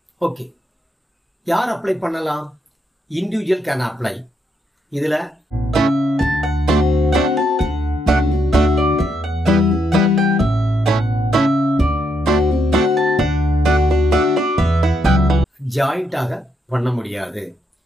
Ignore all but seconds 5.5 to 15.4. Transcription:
5.50 5.77 A1 loud
5.50 5.71 A2 medium
5.50 5.73 B2 medium
5.50 5.70 F#5 medium
5.73 6.19 C#3 medium
5.73 5.85 A3 loud
5.73 5.86 A3 medium
5.73 5.86 C#4 medium
5.73 5.85 E4 medium
5.73 5.87 E4 medium
5.73 5.85 C#5 loud
5.73 6.17 E5 medium
5.73 5.85 A5 medium
6.19 7.17 D2 medium
6.19 6.66 D3 medium
6.19 6.43 A5 medium
6.43 7.11 F#5 medium
6.68 7.12 D3 medium
6.68 7.12 A3 medium
6.68 6.79 A3 medium
6.68 6.77 C4 loud
6.68 6.79 C4 medium
6.68 7.13 C4 loud
6.68 6.79 D4 medium
6.68 6.78 F#4 medium
6.68 7.13 F#4 medium
6.68 6.78 D5 loud
6.68 6.78 A5 loud
7.12 7.38 D3 medium
7.12 7.38 A3 medium
7.12 7.26 A3 medium
7.12 7.24 C4 medium
7.12 7.39 C4 loud
7.12 7.26 C4 medium
7.12 7.26 D4 medium
7.12 7.24 F#4 medium
7.12 7.38 F#4 loud
7.12 7.24 D5 loud
7.12 7.37 F#5 loud
7.12 7.24 A5 loud
7.37 7.61 C4 soft
7.37 7.60 F#4 medium
7.37 7.58 A5 loud
7.59 7.93 D2 medium
7.59 8.06 D3 medium
7.59 8.52 F#5 medium
8.06 8.46 C#2 medium
8.06 8.31 D3 medium
8.06 8.17 A3 medium
8.06 8.31 A3 medium
8.06 8.19 A3 medium
8.06 8.31 D4 medium
8.06 8.19 D4 medium
8.06 8.17 F#4 medium
8.06 8.30 F#4 medium
8.06 8.17 D5 loud
8.06 8.18 F#5 loud
8.31 8.53 D4 soft
8.31 8.53 F#4 medium
8.53 8.93 D2 loud
8.53 8.98 D3 medium
8.53 8.63 A3 loud
8.53 8.98 A3 medium
8.53 8.65 A3 medium
8.53 8.98 D4 medium
8.53 8.66 D4 medium
8.53 8.63 F#4 medium
8.53 8.99 F#4 medium
8.53 8.64 D5 loud
8.53 8.79 E5 medium
8.53 8.64 F#5 loud
8.77 8.98 D5 medium
8.99 9.96 E2 medium
8.99 9.89 E2 medium
8.99 9.23 E5 medium
9.24 9.45 F#5 medium
9.45 9.70 E3 medium
9.45 9.71 G3 medium
9.45 9.58 G3 medium
9.45 9.56 B3 medium
9.45 9.71 B3 medium
9.45 9.58 B3 medium
9.45 9.56 E4 medium
9.45 9.70 E4 medium
9.45 9.59 E4 medium
9.45 9.57 B4 loud
9.45 9.94 E5 medium
9.45 9.57 G5 medium
9.71 9.93 B3 soft
9.71 9.92 E4 medium
9.92 10.37 E3 medium
9.92 10.38 G3 medium
9.92 10.05 G3 medium
9.92 10.03 B3 medium
9.92 10.38 B3 medium
9.92 10.05 B3 medium
9.92 10.03 E4 medium
9.92 10.38 E4 loud
9.92 10.05 E4 medium
9.92 10.03 B4 loud
9.92 10.16 F#5 medium
9.92 10.03 G5 loud
10.18 10.39 G5 loud
10.39 11.36 A1 medium
10.39 11.29 A2 medium
10.39 10.83 E5 medium
10.86 11.31 B2 medium
10.86 10.96 A3 medium
10.86 10.98 A3 medium
10.86 10.98 C#4 medium
10.86 10.96 E4 medium
10.86 10.98 E4 medium
10.86 10.96 C#5 loud
10.86 11.32 F#5 medium
10.86 10.96 A5 medium
11.33 11.77 C#3 medium
11.33 11.42 A3 medium
11.33 11.44 A3 medium
11.33 11.45 C#4 medium
11.33 11.43 E4 medium
11.33 11.45 E4 medium
11.33 11.43 C#5 loud
11.33 11.76 E5 medium
11.33 11.43 A5 loud
11.79 12.75 D2 loud
11.79 12.25 D3 medium
11.79 12.69 D5 medium
12.26 12.50 D3 medium
12.26 12.50 A3 medium
12.26 12.38 A3 medium
12.26 12.36 C4 loud
12.26 12.50 C4 medium
12.26 12.38 C4 medium
12.26 12.38 D4 medium
12.26 12.36 F#4 medium
12.26 12.50 F#4 loud
12.26 12.36 D5 medium
12.26 12.36 A5 loud
12.51 12.72 C4 soft
12.51 12.72 F#4 soft
12.72 13.17 D3 medium
12.72 13.17 A3 medium
12.72 12.84 A3 medium
12.72 12.82 C4 medium
12.72 13.17 C4 medium
12.72 12.84 C4 medium
12.72 12.84 D4 medium
12.72 12.82 F#4 medium
12.72 13.18 F#4 loud
12.72 12.83 D5 medium
12.72 12.96 F#5 medium
12.72 12.83 A5 loud
12.97 13.19 A5 medium
13.19 14.15 D2 medium
13.19 13.64 D3 loud
13.19 13.64 D4 medium
13.19 14.08 F#5 medium
13.65 13.89 D3 medium
13.65 13.75 A3 medium
13.65 13.90 A3 medium
13.65 13.90 D4 medium
13.65 13.75 F#4 medium
13.65 13.89 F#4 medium
13.65 13.75 D5 loud
13.65 13.75 F#5 loud
13.90 14.11 D4 medium
13.90 14.11 D4 soft
13.90 14.11 F#4 medium
14.11 14.35 D3 medium
14.11 14.22 A3 medium
14.11 14.36 A3 medium
14.11 14.36 D4 medium
14.11 14.22 F#4 medium
14.11 14.36 F#4 loud
14.11 14.22 D5 loud
14.11 14.38 E5 medium
14.11 14.22 F#5 loud
14.36 14.59 D4 medium
14.36 14.58 F#4 medium
14.36 14.57 D5 medium
14.58 14.90 E2 loud
14.58 15.44 E2 medium
14.58 15.25 B3 medium
14.58 14.82 E5 medium
14.83 15.44 E4 medium
14.83 15.05 F#5 medium
15.04 15.44 C#2 loud
15.04 15.44 F#3 medium
15.04 15.44 G3 medium
15.04 15.14 B3 medium
15.04 15.15 E4 loud
15.04 15.15 B4 loud
15.04 15.29 E5 medium
15.04 15.15 G5 loud
15.30 15.44 E3 medium
15.30 15.44 F#5 medium

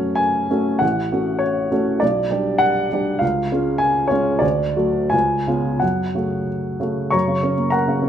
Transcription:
0.00 0.84 F#2 soft
0.00 0.47 A3 soft
0.00 0.47 C#4 soft
0.00 0.48 F#4 soft
0.00 0.19 C#5 soft
0.15 0.80 G#5 medium
0.51 0.79 A3 soft
0.51 0.78 C#4 soft
0.51 0.79 F#4 soft
0.79 1.11 A1 soft
0.79 1.41 F#5 medium
1.12 1.68 A3 soft
1.12 1.69 C#4 soft
1.12 1.69 F#4 soft
1.39 1.71 C#5 medium
1.72 1.98 A3 soft
1.72 1.98 C#4 soft
1.72 1.98 F#4 soft
2.00 2.31 B1 soft
2.00 2.60 D5 medium
2.30 2.87 G3 soft
2.30 2.87 D4 soft
2.30 2.87 G4 soft
2.58 3.20 F#5 medium
2.92 3.19 G3 soft
2.92 3.19 D4 soft
2.92 3.20 G4 soft
3.19 3.50 C#2 soft
3.19 3.79 F5 medium
3.52 4.07 G#3 soft
3.52 4.07 C#4 soft
3.52 4.07 F4 soft
3.78 4.09 G#5 medium
4.08 4.39 G#3 soft
4.08 4.39 C#4 soft
4.08 4.39 F4 soft
4.08 4.41 C#5 medium
4.39 4.75 D2 soft
4.39 5.11 D5 medium
4.76 5.09 F#3 soft
4.76 5.09 A3 soft
4.76 5.09 F#4 soft
5.10 5.46 C#2 soft
5.10 5.80 G#5 medium
5.47 5.78 C#3 soft
5.47 5.79 B3 soft
5.47 5.79 F4 soft
5.80 6.15 F#2 soft
5.80 6.48 F#5 medium
6.15 6.77 C#3 soft
6.15 6.77 A3 soft
6.15 6.78 F#4 soft
6.80 7.09 C#3 soft
6.80 7.10 A3 soft
6.80 7.10 F#4 soft
7.11 8.09 F#2 soft
7.11 7.70 C#5 soft
7.11 7.69 A#5 medium
7.11 7.73 C#6 medium
7.28 7.53 C#3 soft
7.43 7.68 C#4 soft
7.58 8.05 A#3 soft
7.70 8.09 A#4 soft
7.70 8.09 F#5 soft
7.70 8.09 A#5 medium
7.88 8.09 C#3 soft
8.02 8.09 C#4 soft

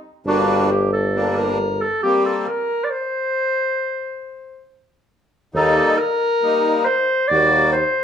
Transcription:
0.25 1.84 G1 medium
0.25 0.70 G3 medium
0.25 0.70 A#3 medium
0.25 0.70 D4 medium
0.25 0.67 F#4 medium
0.70 0.90 G4 medium
0.93 1.33 A4 medium
1.15 1.58 G3 medium
1.15 1.58 A#3 soft
1.15 1.58 D4 medium
1.37 1.83 A#4 medium
1.81 2.02 A4 medium
2.03 2.47 G3 medium
2.03 2.47 A#3 medium
2.03 2.47 C4 medium
2.03 2.23 G4 medium
2.25 2.49 A4 medium
2.47 2.86 A#4 medium
2.84 2.92 D5 medium
2.90 4.67 C5 loud
5.54 5.81 D#2 medium
5.54 5.99 G3 medium
5.54 5.99 A#3 medium
5.54 5.99 D#4 medium
5.54 5.99 A4 medium
5.98 6.86 A#4 loud
6.42 6.87 G3 medium
6.42 6.87 A#3 medium
6.42 6.87 D#4 medium
6.85 7.29 C5 medium
7.28 7.83 D#2 medium
7.28 7.75 G3 medium
7.28 7.75 A#3 medium
7.28 7.75 F#4 medium
7.28 7.71 D5 loud
7.72 8.03 C5 loud

